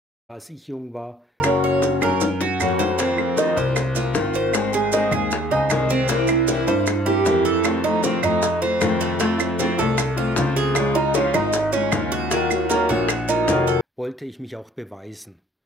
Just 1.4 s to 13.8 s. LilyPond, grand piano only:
\new Staff \with { instrumentName = "Grand piano" } { \clef bass \time 4/4 \key f \phrygian \tempo 4 = 154 ges,,4. ges,4. f,4~ | f,4. c,4. aes,,4~ | aes,,4. ees,4 des,8 c,4~ | c,4. g,4. f,4~ |
f,4. f,4. f,4~ | f,4. c,4. des,4~ | des,4. aes,,4. ees,4~ | ees,4. bes,,4. f,,4 | }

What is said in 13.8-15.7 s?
wollte ich mich auch beweisen,